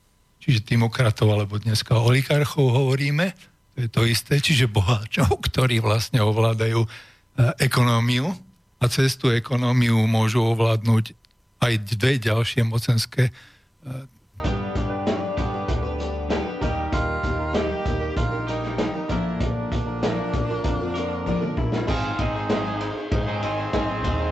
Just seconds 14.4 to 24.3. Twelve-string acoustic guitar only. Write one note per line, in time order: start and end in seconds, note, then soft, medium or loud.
14.44 14.74 G3 medium
14.44 14.75 D4 medium
14.44 14.75 G4 medium
14.44 14.76 B4 medium
14.75 15.05 G3 medium
14.75 15.06 D4 medium
14.75 15.06 G4 medium
14.75 15.07 B4 medium
15.06 15.36 G3 medium
15.06 15.37 D4 medium
15.06 15.38 G4 medium
15.06 15.39 B4 medium
15.37 15.53 G3 medium
15.37 15.54 D4 medium
15.37 15.53 G4 medium
15.37 15.52 B4 medium
15.53 15.85 D4 soft
15.53 15.84 G4 soft
15.53 15.82 B4 medium
15.83 15.99 D4 soft
15.83 15.99 G4 medium
15.83 15.99 B4 medium
15.99 16.29 G3 medium
15.99 16.30 D4 medium
15.99 16.30 G4 medium
15.99 16.31 B4 medium
16.30 16.46 G3 medium
16.30 16.46 D4 medium
16.30 16.46 G4 medium
16.30 16.45 B4 medium
16.46 16.62 D4 soft
16.46 16.62 G4 medium
16.46 16.61 B4 medium
16.62 17.24 D#3 medium
16.62 17.22 G3 medium
16.62 17.23 D#4 medium
16.62 17.24 G4 medium
16.62 17.25 A#4 medium
17.23 17.52 G3 medium
17.23 17.53 D#4 medium
17.23 17.53 G4 medium
17.23 17.54 A#4 medium
17.53 17.85 D#3 medium
17.53 17.84 G3 medium
17.53 17.85 D#4 medium
17.53 17.85 G4 medium
17.53 17.86 A#4 medium
17.85 18.01 G3 medium
17.85 18.02 D#4 medium
17.85 18.01 G4 medium
17.85 17.99 A#4 medium
18.00 18.33 D#4 soft
18.00 18.32 G4 soft
18.00 18.30 A#4 medium
18.31 18.47 D#4 soft
18.31 18.48 G4 soft
18.31 18.47 A#4 medium
18.47 18.78 G3 medium
18.47 18.78 D#4 medium
18.47 18.79 G4 medium
18.47 18.79 A#4 medium
18.79 18.94 D#3 medium
18.79 18.95 G3 medium
18.79 18.95 D#4 medium
18.79 18.94 G4 medium
18.79 18.92 A#4 medium
18.94 19.10 D#4 soft
18.94 19.10 G4 soft
18.94 19.09 A#4 soft
19.09 19.71 A#2 medium
19.09 19.72 F3 medium
19.09 19.70 A#3 medium
19.09 19.72 D4 medium
19.09 19.72 A#4 medium
19.72 20.03 A#3 medium
19.72 20.03 D4 medium
19.72 20.03 F4 medium
19.72 20.03 A#4 medium
20.03 20.34 A#2 medium
20.03 20.34 F3 medium
20.03 20.32 A#3 medium
20.03 20.33 D4 medium
20.03 20.34 F4 medium
20.03 20.35 A#4 medium
20.33 20.49 A#3 medium
20.33 20.49 D4 medium
20.33 20.49 F4 medium
20.33 20.48 A#4 medium
20.49 20.81 A#3 soft
20.49 20.81 D4 soft
20.49 20.80 F4 medium
20.49 20.79 A#4 medium
20.80 20.94 A#3 medium
20.80 20.96 D4 medium
20.80 20.96 F4 medium
20.80 20.95 A#4 medium
20.95 21.26 A#3 medium
20.95 21.26 D4 medium
20.95 21.26 F4 medium
20.95 21.27 A#4 medium
21.26 21.42 A#2 medium
21.26 21.42 F3 medium
21.26 21.42 A#3 medium
21.26 21.42 D4 medium
21.26 21.41 F4 medium
21.26 21.39 A#4 loud
21.41 21.74 A#3 soft
21.41 21.72 D4 medium
21.41 21.72 F4 medium
21.41 21.71 A#4 medium
21.72 21.87 A#3 medium
21.72 21.87 D4 medium
21.72 21.88 F4 medium
21.72 21.88 A#4 medium
21.87 22.18 G#3 medium
21.87 22.19 D#4 medium
21.87 22.19 G#4 medium
21.87 22.20 C5 medium
22.19 22.35 G#3 medium
22.19 22.35 D#4 medium
22.19 22.36 G#4 medium
22.19 22.33 C5 medium
22.35 22.49 D#4 soft
22.35 22.50 G#4 medium
22.35 22.50 C5 soft
22.49 22.65 G#3 medium
22.49 22.65 D#4 medium
22.49 22.65 G#4 medium
22.49 22.63 C5 loud
22.64 22.97 D#4 soft
22.64 22.96 G#4 medium
22.64 22.94 C5 medium
22.95 23.28 D#4 soft
22.95 23.27 G#4 soft
22.95 23.26 C5 soft
23.27 23.41 D#4 soft
23.27 23.43 G#4 soft
23.27 23.43 C5 medium
23.41 23.58 G#3 medium
23.41 23.58 D#4 medium
23.41 23.58 G#4 medium
23.41 23.56 C5 medium
23.58 23.72 D#4 soft
23.58 23.73 G#4 soft
23.58 23.73 C5 medium
23.73 23.89 G#3 medium
23.73 23.89 D#4 medium
23.73 23.89 G#4 medium
23.73 23.87 C5 medium
23.88 24.04 D#4 soft
23.88 24.05 G#4 soft
23.88 24.04 C5 soft
24.04 24.31 G#3 medium
24.04 24.31 D#4 medium
24.04 24.31 G#4 medium
24.04 24.31 C5 medium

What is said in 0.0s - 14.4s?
čiže demokratov, alebo dneska oligarchov hovoríme, to je to isté, čiže boháčov, ktorí vlastne ovládajú e, ekonómiu a cez tú ekonómiu môžu ovládnuť aj dve ďalšie mocenské e,